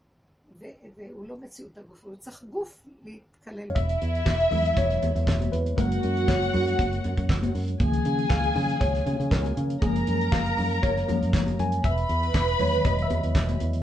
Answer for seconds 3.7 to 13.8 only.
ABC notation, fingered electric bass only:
X:1
M:4/4
L:1/16
Q:1/4=119
K:Gblyd
V:1 name="Fingered electric bass" clef=bass
=E,,,2 =E,,2 E,,,2 E,,2 E,,,2 E,, E,, E,,,2 E,,2 | G,,,2 G,,2 G,,,2 G,,2 G,,,2 G,, G,, G,,,2 G,,2 | D,,2 D,2 D,,2 D,2 D,,2 D, D, D,,2 D,2 | G,,,2 G,,2 G,,,2 G,,2 G,,,2 G,, G,, G,,,2 G,,2 |
=E,,,2 =E,,2 E,,,2 E,,2 E,,,2 E,, E,, E,,,2 E,,2 |]